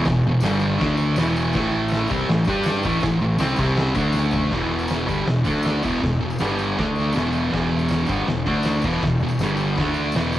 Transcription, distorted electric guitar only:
0.08 E2 B2
0.27 E2 B2
0.43 G2 D3 G3
0.79 D3 A3 D4
1.18 E2 B2 E3
1.54 A2 E3 A3
2.10 C3 G3 C4
2.30 A2 E3
2.47 G3 D4 G4
2.84 A2 E3 A3
3.03 A2 E3
3.21 A2 E3
3.39 C3 G3 C4
3.59 C3 G3 C4
3.95 D3 A3 D4
4.51 E2 B2 E3
5.07 G2 D3 G3
5.27 E2 B2
5.44 D3 A3 D4
5.83 E2 B2 E3
6.02 E2 B2
6.20 E2 B2
6.39 G2 D3 G3
6.78 D3 A3 D4
7.14 E2 B2 E3
7.52 E2 B2 E3
8.08 G2 D3 G3
8.27 E2 B2
8.46 D3 A3 D4
8.83 E2 B2 E3
9.04 E2 B2
9.23 E2 B2
9.41 G2 D3 G3
9.79 D3 A3 D4
10.15 E2 B2 E3

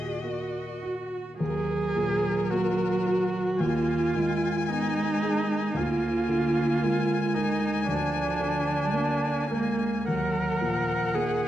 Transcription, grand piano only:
Already playing: D#2 A#2 F#4
0.23 A#3
0.83 F#4
1.40 D#2
1.96 A#2
2.51 A#3
3.06 F#4
3.61 D#2
4.15 D#3
4.69 B3
5.23 G#4
5.75 D2
6.29 D3
6.82 A#3
7.36 A#4
7.88 D2
8.40 D3
8.93 A#3
9.51 A#4
10.08 D#2
10.61 A#2
11.15 A#3

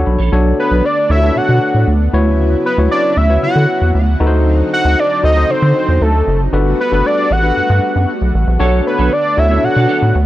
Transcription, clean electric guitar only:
0.06 muted clean electric guitar stroke
0.19 D4 A4 C#5
8.60 D4 A4 C#5
8.85 muted clean electric guitar stroke
8.98 D4 A4 C#5
9.11 muted clean electric guitar stroke
9.24 muted clean electric guitar stroke
9.50 muted clean electric guitar stroke
9.63 muted clean electric guitar stroke
9.75 D4 A4 D5
9.88 D4 A4 C#5
10.01 muted clean electric guitar stroke
10.14 muted clean electric guitar stroke

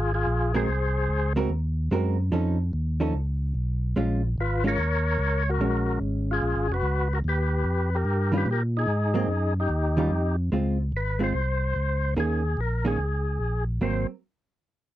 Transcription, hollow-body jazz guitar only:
0.54 G#3 C4 F#4 A#4
1.36 G#3 C4 F#4 A#4
1.92 G#3 C4 F#4 A#4
2.32 F3 C#4 D#4 A4
3.00 F3 C#4 D#4 A4
3.96 G#3 C#4 F4
4.64 G#3 C#4 F4
5.61 G#3 C#4
8.32 D#3 G3 C#4 F4
9.14 F#3 A#3 C4
9.97 D#3 G3 C#4 F4
10.52 G#3 C4 F4
11.19 G#3 C4 F4
12.17 D#3 A#3 C#4 G#4
12.85 D#3 A#3 C#4 G#4
13.81 F#3 A#3 C4

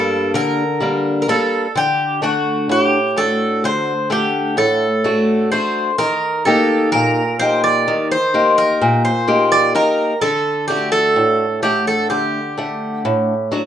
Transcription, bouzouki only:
Already playing: A4
0.35 A#4
1.22 A#4
1.29 A4
1.77 G4
2.24 F#4
2.72 F#4
2.83 G4
3.18 A4
3.65 C5
4.12 G4
4.58 A4
5.52 C5
5.98 A#4
6.45 A4
6.92 A#4
7.39 C5
7.64 D5
8.12 C5
8.58 A#4
9.05 C5
9.52 D5
9.75 A#4
10.21 A4
10.68 G4
10.92 A4
11.63 G4
11.87 A4
12.10 G4

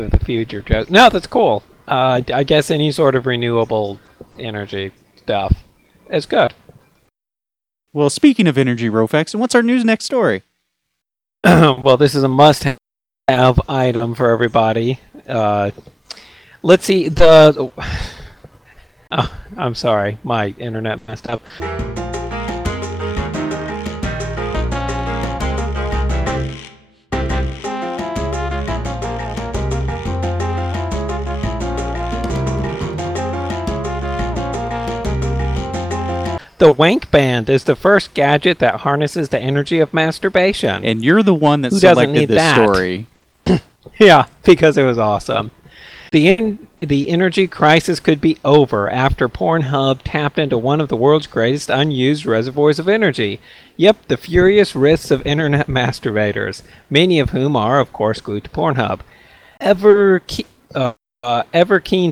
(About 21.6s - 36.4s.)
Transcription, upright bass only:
Already playing: E2
21.79 A#1
22.65 F2
23.17 D#2
24.03 A#1
24.54 A#1
25.40 C#2
25.92 C2
26.27 C2
27.13 C2
27.30 C2
28.16 C#2
28.67 A#1
29.54 C2
29.88 E2
30.05 F2
30.92 C#2
31.44 A#1
32.30 C2
32.64 E2
32.81 F2
33.67 C#2
34.19 A#1
35.05 C2
35.57 F2

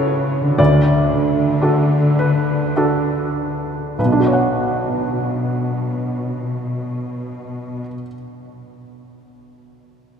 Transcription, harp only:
Already playing: C#3 E4 F#4 A4
0.41 D3
0.45 D4
0.50 F#4
0.54 A4
3.99 B2
4.06 B3
4.13 D4
4.20 F#4
4.27 C#5
4.34 F#5

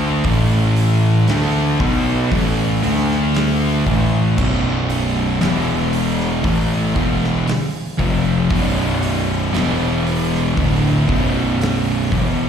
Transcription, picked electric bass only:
Already playing: D2
0.25 A1
1.29 D2
1.80 B1
2.32 A1
2.83 D2
3.87 A1
4.38 B0
5.42 E1
6.44 A1
6.96 E1
7.47 muted picked electric bass stroke
8.00 F1
8.51 B0
9.54 E1
10.58 D1
11.09 B0
12.12 E1

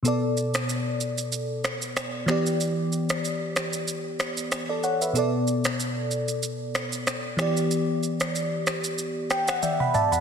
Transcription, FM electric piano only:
0.03 B2 B3 A4
0.08 D5
2.26 E3 B3 G4
2.31 D5
4.69 A4 D5
4.84 C#5 F#5
5.01 B4 E5
5.13 B2 B3 A4
5.18 D5
7.37 E3 B3 G4
7.42 D5
9.30 G5
9.48 F#5
9.63 D5 E5 G5
9.80 F#5 B5
9.94 D5 E5 A5
10.12 F#5 B5

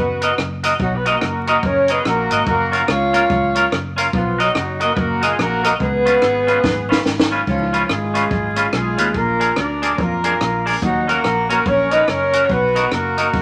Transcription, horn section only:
Already playing: B3 F#4 B4
0.81 F#3 D#4 F#4
0.95 B3 B4
1.06 A#3 F#4 A#4
1.48 A#3 F#4 A#4
1.64 C#4 A#4 C#5
1.90 B3 G#4 B4
2.06 A#3 F#4 A#4
2.48 A#3 F#4 A#4
2.90 F4 C#5 F5
4.14 F3 B3 F4
4.39 F#3 D#4 F#4
4.81 A#3 F#4 A#4
4.94 A#3 B3 A#4 B4
4.98 F#4
5.23 G#3 F4 G#4
5.39 A#3 F#4 A#4
5.64 A#3 F#4 A#4
5.81 B3 G#4 B4
7.49 F3 C#4 F4
7.90 G#3 F4 G#4
8.74 G#3 F4 G#4
9.16 A#3 F4 A#4
9.57 D4 A#4 D5
9.99 A#3 F4 A#4
10.83 F#3 D#4 F#4
11.09 A#3 F#4 A#4
11.50 A#3 F#4 A#4
11.66 C#4 A#4 C#5
11.92 D#4 B4 D#5
12.08 C#4 A#4 C#5
12.45 C#4 C#5
12.50 B3 F#4 B4
12.92 A#3 F#4 A#4

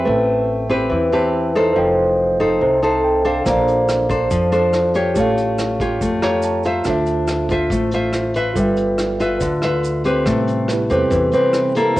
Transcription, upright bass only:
0.07 A1
0.92 E2
1.76 F1
2.61 C2
3.46 A#1
4.31 F2
5.16 A1
6.01 F2
6.86 D2
7.71 A1
8.55 G1
9.41 D2
10.26 A1
10.91 E2
11.11 E2

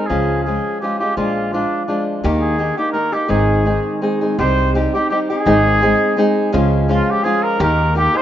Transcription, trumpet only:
0.07 G#4
0.43 G#4
0.81 G4
0.98 G4
1.17 F4
1.53 D4
1.86 D4
2.40 G#4
2.78 G4
2.92 A#4
3.13 G4
3.30 G#4
4.40 C5
4.94 G4
5.10 G4
5.29 G#4
6.93 F4
7.10 G4
7.23 G#4
7.43 A#4
7.61 A#4
7.97 G4
8.17 C5

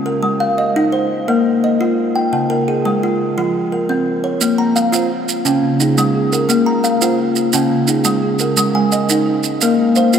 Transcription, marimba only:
4.58 A#3
4.94 C5
5.11 F4
5.46 G5
5.63 C#3
5.81 G#4
6.15 C#4 G#4
6.32 C#4
6.66 A#3
7.02 C5
7.18 F4
7.53 G5
7.70 C#3
7.88 G#4
8.22 C#4 G#4
8.39 C#4
8.74 G#3
9.08 A#4
9.26 D#4
9.61 F5
9.78 A#3
9.95 F5

